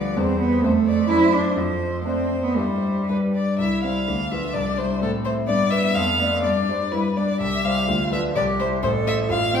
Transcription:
Already playing: D2 F3 G3 D4 B4 D5
0.16 E2 G3 C4 C5
0.40 B3
0.62 F2 A3 C4 C5
0.86 D5
1.08 F#2 A3 D4 E4 C5
1.33 D4
1.56 F2 F3 C5
2.05 A3 C4 D4 C5
2.44 B3
2.56 G2 G3 E4 C5
3.08 G2 G3 D4 B4
3.35 D5
3.58 C2 E4 E5
3.83 G3 C4 C5 F5
4.07 D2 D4
4.31 F3 F4 B4 E5
4.54 C2 D5
4.78 G3 E4 C5
5.00 A2 C4 A4
5.25 A3 E4 C5
5.47 G2 B3 D5
5.71 B3 E4 B4 E5
5.95 F2 F5
6.19 A3 D4 D5
6.43 G2 D4 D5
6.69 G3 D4 C5
6.92 G2 E4 B4
7.16 G3 D4 D5
7.40 C2 G4 E5
7.64 G3 E4 C5 F5
7.88 D2 F4
8.11 F3 D4 B4 E5
8.35 C2 G4 D5
8.59 G3 E4 C5
8.83 A1 A4 C5
9.06 A3 E4 C5 E5
9.30 A1 F4 F5
9.54 C4 F4 C5 G5

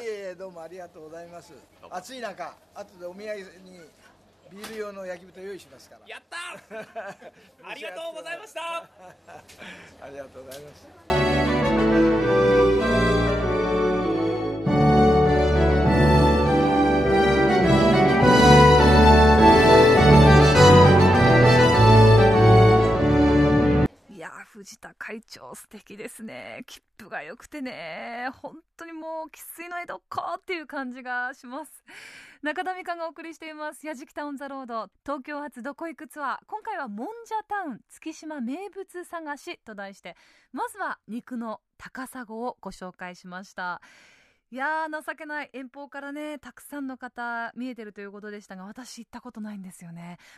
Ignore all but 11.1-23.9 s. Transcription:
Already playing: D2 F#3 A3 B3 D4 F#4 C#5 E5 F#5 A5
11.47 B4 D5
11.62 A1 E3 A3 E4 A4 C#5 A5
11.77 F#4 A4
11.91 G4 B4
12.06 F#4 A4
12.20 B1 G3 D4 G4 B4 D6
12.51 F#4
12.81 A#1 G#3 A#3 D4 G4 G#4 C5 E5 D6
13.27 A#4 D5
13.42 A1 F#3 D4 F#4 A4 D6
14.04 E3 E4 A4 C#6
14.35 C#4
14.65 D2 D3 F#3 A3 D4 F#4 D5 F#5
14.81 F#3 F#4
14.97 A3 D4 A4
15.11 F#3 F#4
15.26 D2 D3 F#3 A3 D4 A4 D5 F#5
15.42 F#3 F#4
15.55 E3 A3 D4 E4 E5
15.71 F#3 F#4 F#5
15.84 D2 D3 F#3 A3 D4 E4 A4 B4 E5 A5
16.03 B3 D4
16.17 D4 E4 D5
16.32 B3 D4
16.46 D2 E3 G3 D4 E4 G4 B4 G5
16.62 B3 D4
16.77 D4 E4
16.92 B3 D4
17.04 C#2 G3 E4 G4 A#4 E5 G5
17.21 A#3 C#4
17.35 G3 E4
17.48 F#3 A#3 C#4 F#4 F#5
17.63 C#2 E3 G3 E4 G4 E5
17.79 A#3 C#4
17.92 F#3 G3 E4 F#4 F#5
18.06 G3 A#3 C#4 G4 G5
18.20 D2 D3 F#3 B3 F#4 A4 B4 F#5 B5
18.38 A3 A4
18.52 F#3 F#4 F#5
18.67 A3 A4
18.80 D2 F#3 A3 F#4 A4 D5 A5
18.95 A3 A4
19.09 F#3 A3 F#4
19.23 A3 A4
19.37 E1 E2 G3 A3 E4 G4 A4 C#5 E5 A5
19.53 C#4 A4
19.67 E4 G4 B4
19.82 C#4 A4
19.96 D2 F#3 F#4 A4 D5 F#5
20.11 A3 D4 F#4 A4 A5
20.26 G3 F#4 G4 A4 G5
20.40 A3 D4 F#4 A4 A5
20.55 F#1 F#2 F#3 B3 F#4 A4 B4 C#5 D#5 B5
20.70 D#4 B4
20.83 G3 F#4 G4 A4 G5
20.99 A3 D#4 A4 B4 A5
21.13 E1 E2 G3 B3 G4 B4 E5 G5
21.28 E4 B4
21.42 A3 B3 G4 A4 A5
21.58 B3 E4 B4 B5
21.72 A1 A2 F#3 A3 F#4 A4 D5 A5
21.88 D4 A4
22.03 A3 F#4
22.18 G3 D4 G4 A4 G5
22.32 A1 A2 F#3 A3 E4 F#4 A4 C#5 F#5
22.49 C#4 G4
22.64 A3 E4
22.79 E3 C#4 E4 G4 E5
22.94 D2 D3 F#3 A3 D4 F#4 A4 D5
23.04 D3
23.11 D3 D4 A4
23.27 D3 A3 F#4
23.35 D3
23.42 D3 D4 A4
23.50 D3
23.57 D2 D3 B3
23.66 D3
23.74 D3
23.81 D3

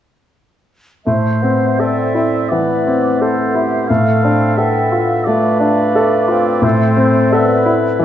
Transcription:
1.05 A2 A3 C5 E5
1.43 B3 C4
1.78 C4 A4 D5 E5
2.15 C4 E4
2.48 E3 B3 B4 D5 E5
2.87 C4
3.21 A4 C5 E5
3.55 E4 G4
3.88 A2 A3 A4 F5
4.24 C4 D4
4.56 B3 A4 E5 G5
4.91 F4 F5
5.25 A3 B4 D5
5.60 D4 D5
5.95 A3 A4
6.28 C4 F4
6.61 A2 A4 C5 E5
6.97 C4 A4
7.30 B3 A4 B4 D5 E5
7.66 E4
7.99 E3 D5 E5

